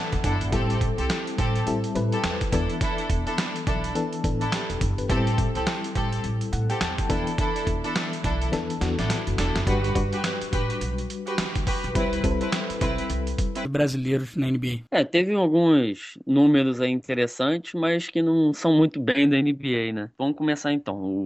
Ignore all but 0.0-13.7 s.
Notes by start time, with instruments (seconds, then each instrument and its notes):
Already playing: fm electric piano E3 B3 D4 A4 F#5
0.12 upright bass E1, kick, closed hi-hat
0.24 upright bass F#1, string section D4 E4 A4, kick, closed hi-hat
0.41 upright bass G1, closed hi-hat
0.52 upright bass A1, fm electric piano G3 B3 E4 A4, string section C4 G4 A4, kick, closed hi-hat
0.59 fm electric piano C4
0.70 closed hi-hat
0.81 kick, closed hi-hat
0.98 upright bass C2, string section C4 G4 A4, closed hi-hat
1.10 snare, closed hi-hat
1.27 closed hi-hat
1.38 upright bass A1, string section C4 G4 A4, kick, closed hi-hat
1.55 closed hi-hat
1.66 upright bass A1, fm electric piano G3 C4 E4 A4, closed hi-hat
1.84 closed hi-hat
1.95 upright bass A2, fm electric piano G3 C4 E4 B4, closed hi-hat
2.12 string section C4 G4 A4, closed hi-hat
2.24 upright bass E2, snare, closed hi-hat
2.41 kick, closed hi-hat
2.52 upright bass E1, fm electric piano E3 B3 D4 A4, string section D4 E4 A4, kick, closed hi-hat
2.70 closed hi-hat
2.81 string section D4 E4 A4, kick, closed hi-hat
2.98 closed hi-hat
3.10 upright bass E1, kick, closed hi-hat
3.26 string section D4 E4 A4, closed hi-hat
3.38 snare, closed hi-hat
3.56 closed hi-hat
3.66 upright bass B1, string section D4 E4 A4, kick, closed hi-hat
3.84 closed hi-hat
3.95 fm electric piano E3 B3 D4 A4, closed hi-hat
4.13 closed hi-hat
4.24 upright bass A1, fm electric piano E3 B3 D4 A4, kick, closed hi-hat
4.41 string section D4 E4 A4, closed hi-hat
4.52 fm electric piano G4, snare, closed hi-hat
4.70 upright bass E1, fm electric piano A4, closed hi-hat
4.81 upright bass F#1, kick, closed hi-hat
4.98 upright bass G1, fm electric piano B4, closed hi-hat
5.09 upright bass A1, fm electric piano G3 B3 E4 A4, string section C4 G4 A4, kick, closed hi-hat
5.16 fm electric piano C4
5.27 closed hi-hat
5.38 kick, closed hi-hat
5.55 upright bass C2, string section C4 G4 A4, closed hi-hat
5.67 snare, closed hi-hat
5.84 closed hi-hat
5.95 upright bass A1, string section C4 G4 A4, kick, closed hi-hat
6.12 closed hi-hat
6.24 upright bass A1, closed hi-hat
6.41 closed hi-hat
6.53 upright bass A2, fm electric piano F#5, closed hi-hat
6.69 string section C4 G4 A4, fm electric piano G5, closed hi-hat
6.81 upright bass E2, fm electric piano A5, snare, closed hi-hat
6.98 fm electric piano G5, kick, closed hi-hat
7.09 upright bass E1, fm electric piano E3 B3 D4 A4, string section D4 E4 A4, kick, closed hi-hat
7.27 closed hi-hat
7.38 string section D4 E4 A4, kick, closed hi-hat
7.56 closed hi-hat
7.67 upright bass E1, kick, closed hi-hat
7.84 string section D4 E4 A4, closed hi-hat
7.95 snare, closed hi-hat
8.13 closed hi-hat
8.24 upright bass B1, string section D4 E4 A4, kick, closed hi-hat
8.41 closed hi-hat
8.52 upright bass E2, fm electric piano E3 B3 D4 A4, snare, closed hi-hat
8.70 closed hi-hat
8.80 upright bass E2, fm electric piano E3 B3 D4 F#4, snare, closed hi-hat
8.98 upright bass A1, string section D4 E4 A4, snare, closed hi-hat
9.10 snare, closed hi-hat
9.27 upright bass F#1, closed hi-hat
9.38 upright bass E1, string section D4 E4 A4, snare, closed hi-hat
9.55 upright bass F#1, snare, closed hi-hat
9.66 upright bass G1, fm electric piano G3 D4 F#4 B4, string section F#4 G4 B4, kick, closed hi-hat
9.84 closed hi-hat
9.95 upright bass G1, fm electric piano G3 D4 F#4 B4, kick, closed hi-hat
10.12 string section F#4 G4 B4, closed hi-hat
10.24 snare, closed hi-hat
10.41 muted upright bass stroke, closed hi-hat
10.52 upright bass A1, string section F#4 G4 B4, kick, closed hi-hat
10.70 closed hi-hat
10.81 upright bass B1, closed hi-hat
10.98 closed hi-hat
11.10 closed hi-hat
11.27 string section F#4 G4 B4, closed hi-hat
11.38 muted upright bass stroke, snare, closed hi-hat
11.55 upright bass D2, kick, closed hi-hat
11.66 string section F#4 G4 B4, kick, open hi-hat
11.84 upright bass B1, closed hi-hat
11.95 upright bass C2, fm electric piano G3 C4 E4 B4, string section C4 E4 B4, kick, closed hi-hat
12.13 closed hi-hat
12.23 upright bass C2, fm electric piano G3 C4 E4 A4, kick, closed hi-hat
12.31 fm electric piano B4
12.41 string section C4 E4 B4, closed hi-hat
12.52 snare, closed hi-hat
12.70 muted upright bass stroke, closed hi-hat
12.81 upright bass B1, string section C4 E4 B4, kick, closed hi-hat
12.98 closed hi-hat
13.10 upright bass C2, closed hi-hat
13.27 closed hi-hat
13.38 kick, closed hi-hat
13.55 string section C4 E4 B4, closed hi-hat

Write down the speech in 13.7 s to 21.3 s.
brasileiros na NBA? É, teve alguns números aí interessantes, mas que não são muito bem da NBA, né? Vamos começar então.